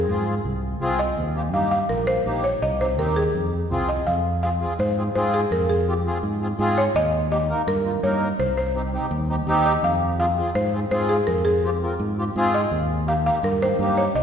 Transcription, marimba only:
0.00 0.59 G#4 medium
0.99 1.55 D#5 medium
1.54 1.62 F5 medium
1.71 1.80 F5 medium
1.89 1.98 A#4 medium
2.07 2.41 C5 medium
2.44 2.63 C#5 medium
2.62 2.79 D#5 medium
2.81 2.99 C5 medium
2.99 3.17 A#4 medium
3.16 3.85 G#4 medium
3.89 3.97 D#5 medium
4.07 4.42 F5 medium
4.43 4.76 F5 medium
4.80 5.14 C5 medium
5.15 5.32 C5 medium
5.34 5.50 G#4 medium
5.52 5.60 A#4 medium
5.69 6.37 G#4 medium
6.78 6.86 C#5 medium
6.96 7.31 D#5 loud
7.32 7.65 D#5 medium
7.68 8.05 A#4 medium
8.03 8.40 C#5 medium
8.40 8.48 C5 medium
8.57 9.25 C5 medium
9.66 9.74 D#5 medium
9.84 10.19 F5 medium
10.20 10.53 F5 medium
10.55 10.89 C5 medium
10.91 11.10 C5 medium
11.09 11.17 G#4 medium
11.27 11.35 A#4 medium
11.45 12.13 G#4 medium
12.54 13.10 D#5 medium
13.08 13.16 F5 medium
13.26 13.43 F5 medium
13.44 13.62 A#4 medium
13.62 13.95 C5 loud
13.97 14.14 C#5 medium
14.16 14.23 D#5 medium

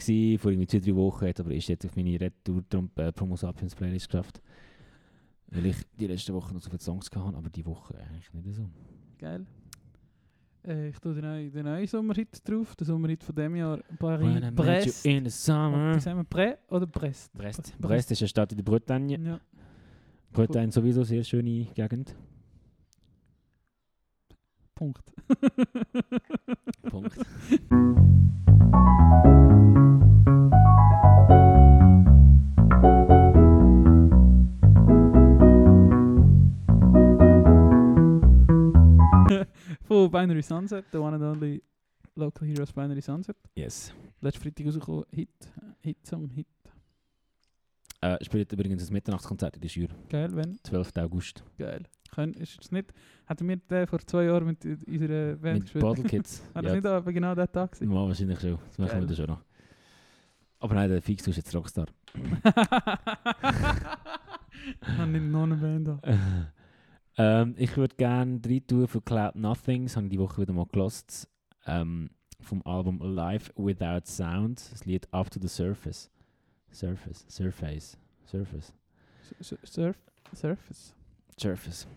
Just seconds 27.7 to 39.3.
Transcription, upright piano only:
27.70 27.92 B2 medium
28.73 28.85 A5 medium
28.73 28.85 C#6 medium
28.86 28.97 G#5 medium
28.86 28.98 B5 medium
28.98 29.11 G#5 medium
29.11 29.36 D#5 medium
29.11 29.36 F#5 medium
29.24 29.97 C#3 medium
29.24 29.84 C#4 medium
29.24 29.84 E4 medium
29.24 29.84 G#4 medium
29.24 29.85 E5 medium
30.52 30.76 F#5 medium
30.65 30.77 C#6 medium
30.78 30.89 G#5 medium
30.78 30.90 B5 medium
30.91 31.03 E5 medium
30.91 31.03 G#5 medium
31.03 31.16 D#5 soft
31.03 31.15 F#5 medium
31.03 31.27 B5 medium
31.17 31.41 C#5 soft
31.17 31.41 E5 medium
31.29 31.89 C#4 medium
31.29 31.89 F#4 medium
31.29 31.89 A4 medium
31.29 31.90 F#5 medium
32.82 32.98 C#4 medium
32.82 32.98 F#4 medium
32.82 32.98 A4 medium
32.82 32.98 F#5 medium
33.08 33.24 C#4 medium
33.08 33.24 F#4 medium
33.08 33.24 A4 medium
33.08 33.24 F#5 medium
33.34 34.08 E3 medium
33.34 33.94 B3 medium
33.34 33.94 E4 medium
33.34 33.95 G#4 medium
33.34 33.95 E5 medium
34.87 35.03 B3 medium
34.87 35.03 E4 medium
34.87 35.04 G#4 medium
34.87 35.04 E5 medium
35.13 35.29 B3 medium
35.13 35.29 E4 medium
35.13 35.29 G#4 medium
35.13 35.30 E5 medium
35.40 36.13 B2 medium
35.40 36.00 B3 medium
35.40 36.00 D#4 medium
35.40 36.00 F#4 medium
35.40 36.01 D#5 medium
36.93 37.09 B3 medium
36.93 37.09 D#4 medium
36.93 37.09 F#4 medium
36.93 37.09 D#5 medium
37.19 37.34 B3 medium
37.19 37.35 D#4 medium
37.19 37.35 F#4 medium
37.19 37.35 D#5 medium
37.44 38.18 E3 medium
37.44 38.05 B3 medium
37.44 38.05 E4 medium
37.44 38.05 G#4 medium
37.44 38.06 E5 medium
38.99 39.12 G#5 medium
38.99 39.11 B5 medium
39.13 39.25 B5 medium
39.13 39.25 D#6 medium
39.26 39.29 C#6 medium

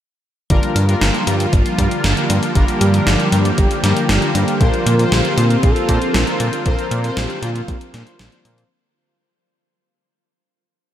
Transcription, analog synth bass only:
0.50 0.60 G1 loud
0.76 0.95 G2 medium
1.01 1.11 G1 medium
1.27 1.46 G2 loud
1.53 1.62 G1 medium
1.78 1.88 G2 medium
2.04 2.14 G1 loud
2.30 2.39 G2 medium
2.55 2.65 G1 loud
2.81 3.00 G2 medium
3.07 3.16 G1 medium
3.32 3.52 G2 loud
3.58 3.68 G1 medium
3.83 3.93 G2 loud
4.09 4.19 G1 loud
4.35 4.44 G2 medium
4.61 4.70 A#1 loud
4.86 5.05 A#2 medium
5.12 5.21 A#1 loud
5.38 5.57 A#2 loud
5.63 5.73 A#1 medium
5.89 5.98 A#2 loud
6.14 6.24 A#1 medium
6.40 6.50 A#2 medium
6.66 6.75 A#1 loud
6.91 7.10 A#2 loud
7.17 7.26 A#1 loud
7.42 7.62 A#2 loud
7.68 7.78 A#1 medium
7.94 8.03 A#2 loud
8.20 8.29 A#1 medium
8.45 8.64 A#2 loud

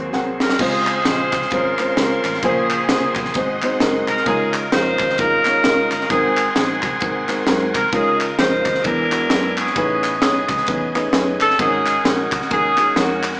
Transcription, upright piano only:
0.13 0.49 C4 medium
0.13 0.49 G#4 medium
0.13 0.49 A#4 medium
0.13 0.49 F#5 loud
0.60 1.04 C#3 medium
0.60 0.95 G#3 loud
0.60 0.95 C4 medium
0.60 0.95 F4 medium
0.60 0.95 C5 loud
1.05 1.41 C#3 medium
1.05 1.41 G#3 medium
1.05 1.41 C4 medium
1.05 1.41 F4 medium
1.51 1.71 G#3 medium
1.51 1.71 C4 medium
1.51 1.71 C#4 medium
1.51 1.71 F4 medium
1.51 1.71 C5 medium
1.79 1.92 G#3 medium
1.79 1.92 C4 medium
1.79 1.92 C#4 medium
1.79 1.92 F4 medium
1.79 1.93 C5 medium
1.97 2.33 G#3 medium
1.97 2.33 C4 medium
1.97 2.33 C#4 medium
1.97 2.33 F4 medium
1.97 2.33 A#4 medium
2.43 3.13 A#2 medium
2.43 2.79 C#3 medium
2.43 2.78 A#3 medium
2.43 2.79 F4 medium
2.43 2.79 G#4 medium
2.43 2.79 C5 loud
2.89 3.24 C#3 medium
2.89 3.24 A#3 medium
2.89 3.24 F4 medium
2.89 3.25 G#4 medium
2.89 3.24 C5 medium
3.35 4.04 G#2 medium
3.35 3.54 G#3 medium
3.35 3.55 C4 medium
3.35 3.54 D#4 medium
3.35 3.55 F#4 medium
3.35 3.55 C5 medium
3.63 3.76 G#3 medium
3.63 3.76 C4 medium
3.63 3.76 D#4 medium
3.63 3.76 F#4 medium
3.63 3.76 C5 loud
3.81 4.16 G#3 loud
3.81 4.16 C4 medium
3.81 4.16 D#4 medium
3.81 4.16 F#4 medium
3.81 4.16 A#4 loud
4.26 4.96 C#3 medium
4.26 4.62 G#3 loud
4.26 4.62 C#4 medium
4.26 4.62 D#4 medium
4.26 4.62 F4 medium
4.26 4.62 A#4 loud
4.72 5.07 G#3 medium
4.72 5.07 C#4 medium
4.72 5.07 D#4 medium
4.72 5.08 F4 medium
4.72 5.08 A#4 medium
5.18 5.38 G#3 medium
5.18 5.38 C#4 medium
5.18 5.38 D#4 medium
5.18 5.38 F4 medium
5.18 5.38 A#4 medium
5.45 5.59 G#3 medium
5.45 5.59 C#4 medium
5.45 5.59 D#4 medium
5.45 5.59 F4 medium
5.45 5.59 C#5 medium
5.64 5.99 G#3 medium
5.64 6.00 C#4 medium
5.64 6.00 D#4 medium
5.64 6.00 F4 medium
5.64 6.00 A#4 loud
6.10 6.79 G#2 medium
6.10 6.45 G#3 loud
6.10 6.45 C4 medium
6.10 6.45 D#4 medium
6.10 6.45 F#4 medium
6.10 6.45 A#4 loud
6.56 6.91 G#3 medium
6.56 6.91 C4 medium
6.56 6.91 D#4 medium
6.56 6.91 F#4 medium
6.56 6.91 G#4 medium
7.01 7.21 G#3 medium
7.01 7.21 C4 medium
7.01 7.21 D#4 medium
7.01 7.21 F#4 medium
7.01 7.21 A#4 medium
7.28 7.42 G#3 medium
7.28 7.42 C4 medium
7.28 7.42 D#4 medium
7.28 7.42 F#4 medium
7.28 7.42 A#4 loud
7.47 7.82 G#3 loud
7.47 7.82 C4 medium
7.47 7.82 D#4 loud
7.47 7.82 F#4 medium
7.47 7.83 A#4 loud
7.92 8.62 C#3 medium
7.92 8.28 G#3 medium
7.92 8.28 C#4 medium
7.92 8.28 D#4 medium
7.92 8.28 F4 medium
7.92 8.28 A#4 loud
8.38 8.74 G#3 medium
8.38 8.74 C#4 medium
8.38 8.74 D#4 medium
8.38 8.74 F4 medium
8.38 8.74 A#4 medium
8.84 9.53 E3 medium
8.84 9.04 G#3 medium
8.84 9.04 B3 medium
8.84 9.04 D4 medium
8.84 9.04 E4 medium
8.84 9.04 B4 medium
9.11 9.25 G#3 medium
9.11 9.25 B3 medium
9.11 9.25 D4 medium
9.11 9.25 E4 medium
9.11 9.25 F#4 medium
9.30 9.65 G#3 medium
9.30 9.65 B3 medium
9.30 9.66 D4 medium
9.30 9.66 E4 medium
9.30 9.66 B4 medium
9.77 10.45 A2 medium
9.77 10.11 A3 loud
9.77 10.12 C#4 medium
9.77 10.12 D#4 medium
9.77 10.11 G#4 medium
9.77 10.12 B4 loud
10.22 10.57 A3 medium
10.22 10.57 C#4 medium
10.22 10.57 D#4 medium
10.22 10.57 G#4 medium
10.22 10.57 C#5 medium
10.67 10.87 A3 medium
10.67 10.87 C#4 medium
10.67 10.87 D#4 medium
10.67 10.87 G#4 medium
10.67 10.87 B4 medium
10.95 11.08 A3 medium
10.95 11.08 C#4 medium
10.95 11.08 D#4 medium
10.95 11.08 G#4 medium
10.95 11.08 B4 medium
11.13 11.48 A3 loud
11.13 11.48 C#4 medium
11.13 11.48 D#4 medium
11.13 11.48 G#4 medium
11.13 11.48 B4 loud
11.58 12.28 G#2 medium
11.58 11.94 G#3 loud
11.58 11.65 C4 medium
11.58 11.94 D#4 medium
11.58 11.94 F#4 loud
11.58 11.94 A#4 loud
11.64 11.97 C#4 loud
12.04 12.40 G#3 medium
12.04 12.11 C4 medium
12.04 12.40 D#4 medium
12.04 12.40 F#4 medium
12.04 12.40 A#4 medium
12.10 12.42 C#4 medium
12.50 12.70 G#3 medium
12.50 12.70 C#4 medium
12.50 12.70 D#4 medium
12.50 12.70 F#4 medium
12.50 12.70 A#4 medium
12.77 12.90 G#3 medium
12.77 12.91 C#4 medium
12.77 12.91 D#4 medium
12.77 12.91 F#4 medium
12.77 12.91 G#4 medium
12.96 13.31 G#3 medium
12.96 13.31 C#4 medium
12.96 13.31 D#4 medium
12.96 13.31 F#4 medium
12.96 13.32 A#4 medium

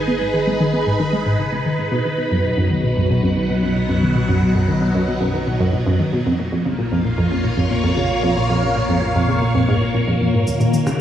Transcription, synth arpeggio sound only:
0.08 0.20 B3 medium
0.21 0.29 G#2 medium
0.34 0.42 D#3 medium
0.47 0.55 G#3 medium
0.60 0.72 D#3 loud
0.74 0.85 B3 medium
0.87 0.95 G#2 medium
1.00 1.08 D#3 loud
1.13 1.21 G#3 medium
1.26 1.34 G#2 loud
1.39 1.47 C#3 medium
1.53 1.60 C#3 medium
1.66 1.74 D#3 medium
1.79 1.91 G#2 medium
1.92 1.97 B2 medium
2.05 2.17 D#3 medium
2.18 2.26 B2 medium
2.31 2.39 F#2 loud
2.45 2.52 B2 medium
2.58 2.70 F#2 loud
2.71 2.83 D#3 medium
2.84 2.92 B2 medium
2.97 3.05 F#2 loud
3.10 3.18 B2 medium
3.23 3.35 F#2 loud
3.36 3.48 D#3 medium
3.50 3.58 B2 medium
3.63 3.71 F#2 loud
3.76 3.84 B2 medium
3.89 4.01 F#2 medium
4.02 4.14 D#3 medium
4.16 4.24 B2 medium
4.29 4.37 F#2 loud
4.42 4.50 B2 medium
4.55 4.67 F#2 loud
4.68 4.80 D#3 medium
4.81 4.89 B2 medium
4.95 5.03 F#2 loud
5.08 5.16 B2 medium
5.21 5.33 F#2 loud
5.34 5.46 D#3 medium
5.47 5.55 B2 medium
5.60 5.68 F#2 medium
5.73 5.81 B2 medium
5.87 5.98 F#2 loud
6.00 6.12 D#3 medium
6.13 6.21 B2 medium
6.26 6.34 F2 medium
6.39 6.47 A#2 medium
6.52 6.64 F2 medium
6.65 6.77 C#3 medium
6.79 6.87 A#2 medium
6.92 7.00 F2 loud
7.05 7.13 A#2 medium
7.18 7.30 F2 loud
7.31 7.43 C#3 medium
7.44 7.52 A#2 medium
7.58 7.66 F2 loud
7.70 7.79 A#2 medium
7.84 7.96 F2 medium
7.97 8.09 C#3 medium
8.10 8.18 A#2 medium
8.23 8.31 F2 loud
8.36 8.44 A#2 medium
8.50 8.62 F2 loud
8.63 8.75 C#3 medium
8.76 8.84 A#2 medium
8.89 8.97 F2 loud
9.02 9.10 A#2 medium
9.15 9.27 F2 loud
9.29 9.41 C#3 medium
9.42 9.50 A#2 medium
9.55 9.63 F2 loud
9.68 9.73 G#2 loud
9.81 9.93 A#2 medium
9.95 10.02 A#2 medium
10.08 10.16 F2 medium
10.21 10.33 F2 medium
10.34 10.39 G#2 medium
10.47 10.55 D#2 medium
10.61 10.68 A#2 medium
10.74 10.81 D#3 medium
10.87 10.99 C#3 medium

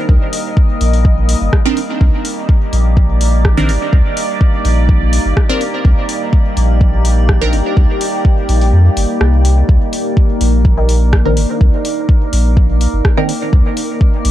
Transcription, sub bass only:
0.09 0.17 C2 loud
0.81 1.35 A#1 loud
1.41 1.49 G1 medium
2.01 2.09 C2 loud
2.73 3.70 A#1 loud
3.69 3.77 G1 loud
3.93 4.01 C2 loud
4.65 5.19 A#1 loud
5.25 5.33 G1 medium
5.85 5.93 C2 loud
6.57 7.54 A#1 loud
7.53 7.61 G1 loud
7.77 7.85 C2 loud
8.49 8.72 A#1 loud
8.73 8.89 F2 medium
8.97 9.05 G1 medium
9.21 9.63 C2 loud
9.69 9.77 C2 loud
10.41 11.38 A#1 loud
11.37 11.45 G1 loud
11.61 11.69 C2 loud
12.33 12.87 A#1 medium
12.93 13.01 G1 medium
13.53 13.61 C2 loud
14.25 14.30 A#1 loud

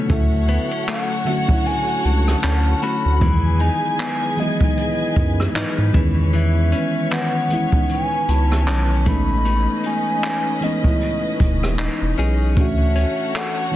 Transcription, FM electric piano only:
0.00 0.12 C#3 medium
0.00 0.09 F#3 medium
0.00 0.10 A3 medium
0.00 0.11 B3 medium
0.00 0.12 E4 medium
0.00 0.12 F#4 medium
0.08 1.03 D3 medium
0.08 1.04 F#3 medium
0.08 1.05 A3 medium
0.08 1.05 C#4 medium
0.13 1.06 E4 medium
1.25 1.44 D3 medium
1.25 1.44 F#3 medium
1.25 1.45 A3 medium
1.25 1.45 C#4 medium
1.29 1.46 F#4 medium
1.47 2.71 F#3 medium
1.47 2.71 A3 medium
1.47 2.72 C#4 medium
1.47 2.70 D4 medium
1.52 2.73 E4 medium
3.20 4.15 E3 medium
3.20 4.16 F#3 medium
3.20 4.16 G#3 medium
3.20 4.17 B3 medium
3.24 4.17 D#3 medium
4.37 4.55 E3 medium
4.37 4.56 F#3 medium
4.37 4.57 G#3 medium
4.37 4.57 B3 medium
4.42 4.58 E4 medium
4.59 5.82 E3 medium
4.59 5.83 F#3 medium
4.59 5.83 G#3 medium
4.59 5.84 B3 medium
4.64 5.84 D#4 medium
5.93 7.20 E3 loud
5.93 7.20 G#3 medium
5.93 7.21 B3 medium
5.93 7.21 C#4 medium
5.98 7.22 D#3 loud
7.49 7.67 E3 medium
7.49 7.68 G#3 medium
7.49 7.68 B3 medium
7.49 7.69 C#4 medium
7.53 7.70 E4 medium
7.71 8.94 E3 medium
7.71 8.95 G#3 medium
7.71 8.95 B3 medium
7.71 8.96 C#4 medium
7.76 8.96 D#4 medium
9.05 10.31 E3 medium
9.05 10.32 G#3 medium
9.05 10.33 B3 medium
9.05 10.33 C#4 medium
9.10 10.34 D#4 medium
10.61 10.79 E3 medium
10.61 10.80 G#3 medium
10.61 10.80 B3 medium
10.61 10.81 C#4 medium
10.65 10.82 D#4 medium
10.83 12.06 E3 medium
10.83 12.06 G#3 medium
10.83 12.07 B3 medium
10.83 12.07 C#4 medium
10.88 12.08 E4 medium
12.55 13.50 E3 medium
12.55 13.51 A3 medium
12.55 13.52 C#4 medium
12.55 13.52 D4 medium
12.60 13.53 F#4 medium
13.71 13.75 E3 medium

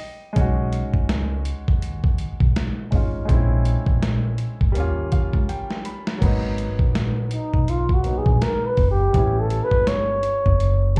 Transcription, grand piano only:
0.00 0.30 B3 medium
0.00 0.31 C#4 medium
0.00 0.33 E4 medium
0.00 0.34 G4 medium
0.00 0.33 D#5 medium
0.33 2.87 G#3 medium
0.33 2.88 C#4 medium
0.38 2.89 D#4 medium
0.38 2.90 F#4 medium
2.91 3.24 G#3 medium
2.91 3.29 C#4 medium
2.91 3.29 D#4 soft
2.95 3.30 F4 medium
3.25 4.70 G#3 medium
3.25 4.72 C4 medium
3.30 4.73 C#4 medium
3.30 4.74 E4 medium
4.72 6.17 G3 medium
4.72 6.18 A#3 medium
4.77 6.19 C#4 medium
4.77 6.21 F4 medium
5.12 5.46 F5 medium
5.49 5.83 G5 medium
5.85 6.19 B5 medium
6.18 7.99 F#3 medium
6.18 8.00 A#3 medium
6.23 8.02 B3 medium
6.23 8.03 D#4 medium
8.03 9.13 F#3 soft
8.03 9.14 A#3 soft
8.03 9.11 B3 soft
8.03 9.15 D#4 soft
9.10 10.91 G3 medium
9.10 10.93 B3 medium
9.15 10.94 C#4 medium
9.15 10.95 E4 medium
10.96 10.99 G3 medium

